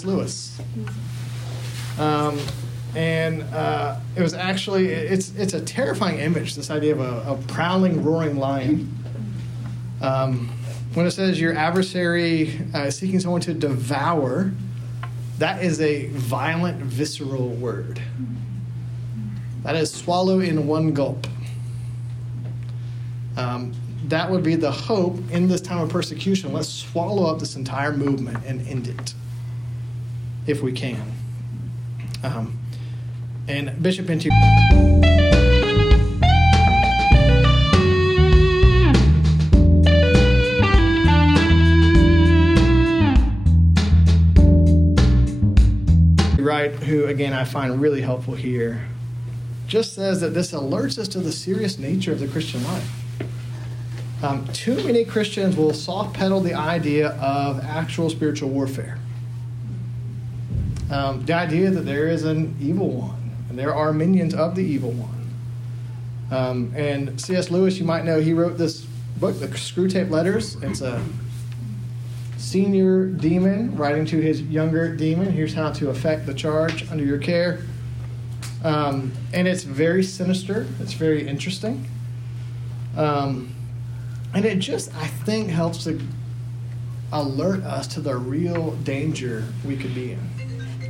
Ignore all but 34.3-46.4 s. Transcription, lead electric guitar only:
34.30 34.69 G5 loud
35.03 35.18 E5 loud
35.18 35.34 D5 medium
35.34 35.62 B4 medium
35.63 35.91 G#4 loud
36.23 36.81 G5 loud
36.84 37.12 G5 loud
37.14 37.29 D5 loud
37.29 37.44 B4 medium
37.44 37.72 D5 medium
37.75 38.90 F#4 loud
39.87 40.03 D5 medium
40.03 40.59 B4 medium
40.63 40.78 G4 medium
40.78 41.05 E4 medium
41.08 41.35 D4 medium
41.38 43.13 E4 medium

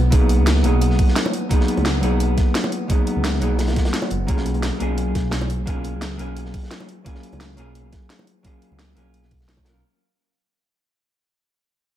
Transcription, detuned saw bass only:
0.00 0.40 B1 medium
0.39 0.63 C#2 medium
0.64 0.98 B1 medium
1.77 2.02 C#2 medium
2.03 2.36 B1 medium
3.16 3.40 C#2 medium
3.42 3.75 B1 medium
4.11 4.27 F#1 loud
4.29 4.71 B1 medium
4.81 5.14 B1 medium
5.15 5.95 B1 medium
5.94 6.18 C#2 medium
6.19 6.53 B1 medium
7.33 7.57 C#2 medium
7.58 7.91 B1 medium
8.71 8.95 C#2 medium
8.97 9.14 B1 medium
9.14 9.74 B1 medium
9.75 9.82 B1 medium

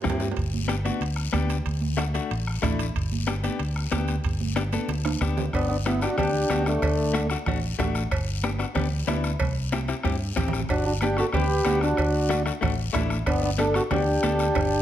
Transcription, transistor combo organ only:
5.54 5.69 B3 medium
5.54 5.69 D4 medium
5.70 5.78 B3 medium
5.70 5.77 D4 medium
5.87 6.02 B3 medium
5.87 6.03 E4 loud
6.02 6.16 D4 medium
6.02 6.17 F#4 medium
6.17 6.63 D4 medium
6.17 6.67 G4 loud
6.67 7.27 A3 medium
6.67 7.27 D4 medium
10.70 10.85 D4 medium
10.70 10.85 F#4 medium
10.86 10.94 D4 medium
10.86 10.93 F#4 medium
11.03 11.17 D4 medium
11.03 11.17 G4 medium
11.19 11.27 F#4 medium
11.19 11.26 A4 medium
11.35 11.80 G4 medium
11.35 11.79 B4 loud
11.82 12.43 D4 medium
11.82 12.43 F#4 medium
13.27 13.42 B3 medium
13.27 13.42 D4 medium
13.43 13.50 B3 medium
13.43 13.50 D4 medium
13.59 13.74 D4 medium
13.59 13.74 A4 loud
13.76 13.83 F#4 medium
13.76 13.83 A4 loud
13.92 14.82 D4 medium
13.92 14.82 G4 medium

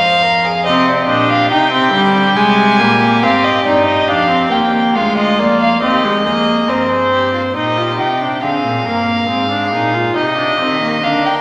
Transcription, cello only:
0.00 0.67 F2 medium
0.66 1.08 C3 medium
1.09 1.53 A#2 medium
1.51 1.96 C3 medium
1.94 2.37 D3 medium
2.38 2.82 C3 medium
2.81 3.25 A#2 medium
3.24 3.66 G#2 medium
3.66 4.08 G2 medium
4.09 4.52 F2 medium
4.52 4.97 D#2 medium
4.95 5.40 D2 medium
5.39 5.82 F2 medium
5.82 6.25 D#2 medium
6.25 6.68 F2 medium
6.69 7.54 G2 medium
7.56 8.01 A#2 medium
7.99 8.42 C3 medium
8.43 8.51 D3 medium
8.64 8.86 A#2 medium
8.86 9.29 G2 medium
9.29 9.74 G#2 medium
9.73 10.15 A#2 medium
10.16 10.59 C3 medium
10.59 11.04 D#3 medium
11.03 11.41 D3 medium

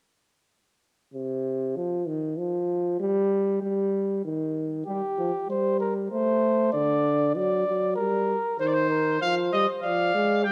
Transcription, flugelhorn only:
4.86 5.45 G4 medium
5.50 5.80 C5 medium
5.80 5.94 A#4 medium
6.10 6.72 C5 medium
6.72 7.34 D5 medium
7.35 7.95 D5 medium
7.96 8.57 A#4 medium
8.60 8.89 C5 medium
8.90 9.19 A#4 medium
9.20 9.81 C5 medium
9.84 10.45 D5 medium
10.44 10.51 G4 medium

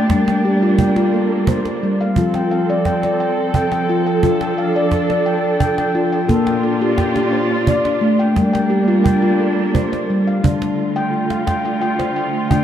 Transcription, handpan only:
0.00 0.10 A3 medium
0.00 0.10 D5 medium
0.00 0.27 G5 medium
0.10 1.44 G3 medium
0.28 0.78 G5 medium
0.45 0.97 G4 medium
0.62 0.95 F4 medium
0.79 1.31 G5 medium
0.96 1.31 F4 medium
1.14 1.66 A4 medium
1.48 1.65 C5 medium
1.66 2.17 C5 medium
1.83 2.17 G3 medium
2.01 2.35 F5 medium
2.17 3.51 F3 medium
2.17 2.51 F4 medium
2.35 2.85 G5 medium
2.51 3.03 F5 medium
2.70 3.03 D5 medium
2.86 3.19 G5 medium
3.04 3.38 D5 medium
3.20 3.54 G5 medium
3.55 3.71 G5 medium
3.72 4.05 G5 medium
3.89 4.22 F4 medium
4.06 4.40 G5 medium
4.23 5.57 F3 medium
4.23 4.58 F4 medium
4.41 4.92 G5 medium
4.58 5.10 F5 medium
4.76 5.09 D5 medium
5.10 5.44 D5 medium
5.26 5.59 G5 medium
5.60 5.77 G5 medium
5.78 6.11 G5 medium
5.95 6.30 F4 medium
6.12 6.45 G5 medium
6.28 7.63 A#3 medium
6.28 6.62 A4 medium
6.46 6.96 G5 medium
6.63 7.16 A4 medium
6.81 7.15 G4 medium
6.98 7.51 G5 medium
7.16 7.51 G4 medium
7.33 7.85 C5 medium
7.68 7.84 D5 medium
7.85 8.37 D5 medium
8.01 8.36 A3 medium
8.19 8.52 G5 medium
8.36 8.71 G3 medium
8.53 9.03 G5 medium
8.70 9.23 G4 medium
8.88 9.21 F4 medium
9.04 9.57 G5 medium
9.22 9.57 F4 medium
9.40 9.92 A4 medium
9.74 9.91 C5 medium
9.92 10.44 C5 medium
10.10 10.44 G3 medium
10.27 10.62 F5 medium
10.44 11.78 D3 medium
10.44 10.78 D4 medium
10.96 11.31 G5 medium
11.31 11.82 F5 medium
11.47 11.64 G5 medium
11.65 11.80 G5 medium
11.81 12.15 G5 medium
11.99 12.34 C5 medium
12.16 12.49 G5 medium
12.51 12.64 D3 medium
12.51 12.64 D4 medium
12.51 12.64 G5 medium

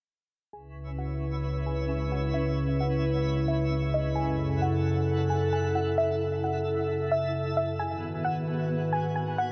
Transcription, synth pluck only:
0.53 0.96 G#5 medium
0.98 1.62 F#5 medium
1.66 1.88 G#5 medium
1.89 2.11 G#5 medium
2.12 2.33 F#5 medium
2.34 2.77 E5 loud
2.80 3.44 F#5 medium
3.48 3.91 E5 medium
3.94 4.15 D#5 medium
4.15 4.59 G#5 loud
4.62 5.26 F#5 medium
5.30 5.51 G#5 medium
5.53 5.74 G#5 medium
5.75 5.97 F#5 medium
5.98 6.41 E5 loud
6.44 7.08 F#5 medium
7.12 7.54 E5 medium
7.57 7.79 E5 medium
7.79 8.22 G#5 loud
8.24 8.89 F#5 medium
8.93 9.14 G#5 medium
9.16 9.38 G#5 medium
9.38 9.51 F#5 medium

